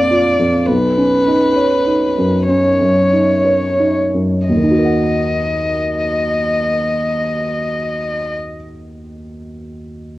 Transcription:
0.00 0.39 F2 soft
0.00 0.69 D4 soft
0.00 0.11 F4 soft
0.00 0.67 D5 medium
0.00 0.69 F5 soft
0.11 0.56 F4 soft
0.39 0.67 F2 soft
0.66 2.44 B1 soft
0.66 2.47 B4 medium
0.97 1.44 C#4 soft
1.28 1.74 D#4 soft
1.56 2.04 C#5 soft
1.87 2.36 D#4 soft
2.18 2.67 F#2 soft
2.49 2.99 C#4 soft
2.49 3.94 C#5 soft
2.80 3.32 F#2 soft
3.13 3.66 D#4 soft
3.45 4.00 C#5 soft
3.79 4.35 D#4 soft
4.14 4.49 F#2 soft
4.48 8.35 D#2 soft
4.48 8.34 D#5 soft
4.57 8.42 D#3 soft
4.63 8.49 D#4 soft
4.70 8.56 F#4 soft
4.77 8.63 A#4 soft
4.84 8.70 F#5 soft

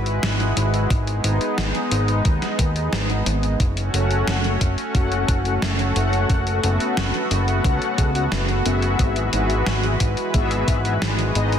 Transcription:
0.00 0.19 G#1 medium
0.00 3.56 G#3 medium
0.00 0.88 E4 medium
0.00 0.86 F#4 medium
0.00 0.88 B4 medium
0.06 closed hi-hat soft
0.23 0.53 G#1 loud
0.23 snare loud
0.23 closed hi-hat medium
0.40 closed hi-hat soft
0.57 0.87 G#1 medium
0.57 closed hi-hat medium
0.74 closed hi-hat soft
0.90 1.21 G#1 medium
0.90 3.58 B3 medium
0.90 3.58 D#4 medium
0.90 kick loud
0.90 closed hi-hat medium
1.07 closed hi-hat soft
1.24 1.39 G#1 medium
1.24 closed hi-hat medium
1.41 closed hi-hat soft
1.58 1.73 G#1 medium
1.58 snare loud
1.58 closed hi-hat medium
1.75 closed hi-hat soft
1.91 2.22 G#1 loud
1.91 closed hi-hat medium
2.08 closed hi-hat soft
2.25 2.40 D#2 medium
2.25 kick loud
2.25 closed hi-hat medium
2.42 snare soft
2.42 closed hi-hat soft
2.59 2.89 D#2 medium
2.59 kick loud
2.59 closed hi-hat medium
2.76 closed hi-hat soft
2.93 3.23 G#1 medium
2.93 snare loud
2.93 closed hi-hat medium
3.10 closed hi-hat soft
3.26 3.57 G#1 medium
3.26 closed hi-hat medium
3.43 closed hi-hat soft
3.60 3.90 F#1 loud
3.60 8.96 A3 medium
3.60 6.27 C#4 medium
3.60 11.59 F#4 medium
3.60 kick loud
3.60 closed hi-hat medium
3.77 closed hi-hat soft
3.94 4.24 F#1 medium
3.94 4.40 C#4 medium
3.94 4.40 F#4 medium
3.94 4.40 A4 medium
3.94 4.40 F#5 medium
3.94 closed hi-hat medium
4.11 closed hi-hat soft
4.27 4.58 F#1 loud
4.27 snare loud
4.27 closed hi-hat medium
4.44 4.53 C#4 medium
4.44 4.53 F#4 medium
4.44 4.53 A4 medium
4.44 4.53 F#5 medium
4.44 closed hi-hat soft
4.61 4.76 F#1 medium
4.61 kick medium
4.61 closed hi-hat medium
4.78 closed hi-hat soft
4.95 5.25 F#1 medium
4.95 5.41 C#4 medium
4.95 5.41 F#4 medium
4.95 5.41 A4 medium
4.95 5.41 F#5 medium
4.95 kick loud
4.95 closed hi-hat medium
5.12 closed hi-hat soft
5.28 5.59 F#1 medium
5.28 kick loud
5.28 closed hi-hat medium
5.45 5.54 C#4 medium
5.45 5.54 F#4 medium
5.45 5.54 A4 medium
5.45 5.54 F#5 medium
5.45 closed hi-hat soft
5.62 5.93 F#1 loud
5.62 snare loud
5.62 closed hi-hat medium
5.79 closed hi-hat soft
5.96 6.26 F#1 medium
5.96 6.59 C#4 medium
5.96 6.59 F#4 medium
5.96 6.59 A4 medium
5.96 6.59 F#5 loud
5.96 closed hi-hat medium
6.13 closed hi-hat soft
6.30 6.60 F#1 medium
6.30 8.97 B3 medium
6.30 kick loud
6.30 closed hi-hat medium
6.47 closed hi-hat soft
6.63 6.79 F#1 medium
6.63 7.10 C#4 medium
6.63 7.10 F#4 medium
6.63 7.10 A4 medium
6.63 7.10 F#5 medium
6.63 closed hi-hat medium
6.80 closed hi-hat soft
6.97 7.12 F#1 medium
6.97 snare loud
6.97 closed hi-hat medium
7.14 7.23 C#4 medium
7.14 7.23 F#4 medium
7.14 7.23 A4 medium
7.14 7.23 F#5 medium
7.14 closed hi-hat soft
7.31 7.61 F#1 loud
7.31 closed hi-hat medium
7.48 closed hi-hat soft
7.64 7.80 C#2 medium
7.64 8.11 C#4 medium
7.64 8.11 F#4 medium
7.64 8.11 A4 medium
7.64 8.11 F#5 loud
7.64 kick loud
7.64 closed hi-hat medium
7.82 closed hi-hat soft
7.98 8.28 C#2 medium
7.98 kick loud
7.98 closed hi-hat medium
8.15 8.24 C#4 medium
8.15 8.24 F#4 medium
8.15 8.24 A4 medium
8.15 8.24 F#5 medium
8.15 closed hi-hat soft
8.32 8.62 F#1 loud
8.32 snare loud
8.32 closed hi-hat medium
8.49 closed hi-hat soft
8.65 8.96 F#1 loud
8.65 9.29 B3 medium
8.65 9.29 F#4 medium
8.65 9.29 G#4 medium
8.65 9.29 E5 loud
8.65 closed hi-hat medium
8.82 closed hi-hat soft
8.99 9.30 G#1 medium
8.99 11.59 E3 medium
8.99 11.59 G#3 medium
8.99 11.59 B4 medium
8.99 kick loud
8.99 closed hi-hat medium
9.16 closed hi-hat soft
9.33 9.63 G#1 medium
9.33 9.80 B3 medium
9.33 9.80 F#4 medium
9.33 9.80 G#4 medium
9.33 9.80 E5 medium
9.33 closed hi-hat medium
9.50 closed hi-hat soft
9.66 9.97 G#1 medium
9.66 snare loud
9.66 closed hi-hat medium
9.83 9.92 B3 medium
9.83 9.92 F#4 medium
9.83 9.92 G#4 medium
9.83 9.92 E5 medium
9.83 closed hi-hat soft
10.00 10.16 G#1 medium
10.00 kick medium
10.00 closed hi-hat medium
10.17 closed hi-hat soft
10.34 10.64 G#1 medium
10.34 10.81 B3 medium
10.34 10.81 F#4 medium
10.34 10.81 G#4 medium
10.34 10.81 E5 loud
10.34 kick loud
10.34 closed hi-hat medium
10.51 closed hi-hat soft
10.68 10.98 G#1 medium
10.68 kick medium
10.68 closed hi-hat medium
10.85 10.94 B3 medium
10.85 10.94 F#4 medium
10.85 10.94 G#4 medium
10.85 10.94 E5 medium
10.85 closed hi-hat soft
11.02 11.32 G#1 loud
11.02 snare loud
11.02 closed hi-hat medium
11.19 closed hi-hat soft
11.35 11.59 G#1 loud
11.35 11.59 B3 medium
11.35 11.59 D#4 medium
11.35 11.59 G#4 medium
11.35 11.59 D#5 loud
11.35 closed hi-hat medium
11.52 closed hi-hat soft

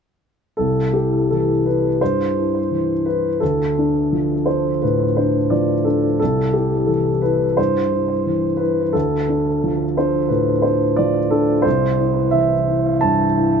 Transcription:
0.57 1.96 C2 soft
0.57 0.94 A4 medium
0.94 1.51 E4 soft
0.94 1.30 G4 soft
1.31 1.87 E3 soft
1.31 1.65 A4 soft
1.65 2.22 E4 soft
1.65 2.00 B4 soft
2.01 2.57 G2 soft
2.01 3.06 C5 medium
2.38 2.93 E4 soft
2.71 3.27 E3 soft
3.06 3.42 E4 soft
3.06 3.41 B4 soft
3.40 4.78 D2 soft
3.40 4.46 A4 medium
3.79 4.33 D4 soft
4.12 4.68 F3 soft
4.46 5.03 D4 soft
4.46 4.81 C5 soft
4.82 5.38 A2 soft
4.82 5.16 B4 soft
5.17 5.72 D4 soft
5.17 5.51 C5 soft
5.50 6.06 F3 soft
5.50 5.85 D5 medium
5.84 6.21 D4 soft
5.84 6.18 A4 soft
6.19 7.55 C2 soft
6.19 6.54 A4 medium
6.53 7.10 E4 soft
6.53 6.88 G4 soft
6.86 7.44 E3 soft
6.86 7.22 A4 soft
7.22 7.79 E4 soft
7.22 7.57 B4 medium
7.57 8.13 G2 soft
7.57 8.59 C5 medium
7.92 8.46 E4 soft
8.26 8.80 E3 soft
8.57 8.93 E4 soft
8.57 8.92 B4 medium
8.93 10.27 D2 soft
8.93 9.96 A4 medium
9.29 9.84 D4 soft
9.64 10.17 F3 soft
9.97 10.52 D4 soft
9.97 10.31 C5 medium
10.28 10.84 A2 soft
10.28 10.63 B4 soft
10.62 11.18 D4 soft
10.62 10.97 C5 soft
10.96 11.52 F3 soft
10.96 11.31 D5 medium
11.31 11.65 D4 soft
11.31 11.65 A4 medium
11.62 13.00 C2 soft
11.62 12.31 C5 medium
11.99 12.54 E4 soft
12.31 12.90 E3 soft
12.31 13.03 E5 medium
12.68 13.25 E4 soft
13.01 13.59 G2 soft
13.01 13.60 A5 medium
13.37 13.60 E4 soft

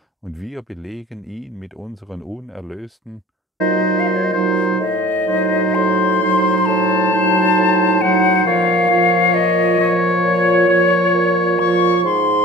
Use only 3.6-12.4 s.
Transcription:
3.60 3.78 A#2 soft
3.60 4.32 F#3 soft
3.60 4.16 D#4 soft
3.60 4.32 C5 soft
3.60 4.01 D#5 medium
3.89 4.69 A#2 soft
4.00 4.09 F5 soft
4.08 4.18 D#5 soft
4.16 4.26 C#5 soft
4.24 4.34 D#5 soft
4.33 4.79 F#3 soft
4.33 4.78 D#4 soft
4.33 4.78 C5 soft
4.79 5.65 A2 soft
4.79 5.76 D#5 medium
5.27 6.20 F#3 soft
5.27 6.20 D#4 soft
5.27 6.21 C5 soft
5.75 6.57 A2 medium
5.75 6.67 C6 medium
6.22 7.11 F#3 soft
6.22 7.11 D#4 soft
6.22 7.11 C5 soft
6.66 7.47 A2 medium
6.66 8.03 A5 medium
7.13 8.01 F#3 soft
7.13 8.01 D#4 soft
7.13 8.01 C5 soft
7.57 8.36 A2 medium
8.01 8.44 F#3 soft
8.01 8.46 D#4 soft
8.01 8.46 C5 soft
8.01 8.45 F#5 medium
8.45 9.23 A#2 medium
8.45 8.88 F3 soft
8.45 8.89 F4 soft
8.45 8.89 C#5 soft
8.45 9.36 F5 medium
8.90 9.77 F3 soft
8.90 9.77 F4 soft
8.90 9.77 C#5 soft
9.34 10.13 A#2 medium
9.34 9.94 D#5 medium
9.78 10.67 F3 soft
9.78 10.67 F4 soft
9.78 10.68 C#5 medium
10.23 11.03 A#2 medium
10.23 11.60 C#5 medium
10.69 11.57 F3 soft
10.69 11.44 F4 soft
10.69 11.58 C#5 soft
11.14 11.94 A#2 medium
11.59 12.04 F3 soft
11.59 12.04 F4 soft
11.59 12.04 C#5 soft
11.59 12.04 C#6 medium
12.04 12.44 G#2 medium
12.04 12.44 C6 medium

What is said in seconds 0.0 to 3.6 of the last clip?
und wir belegen ihn mit unseren unerlösten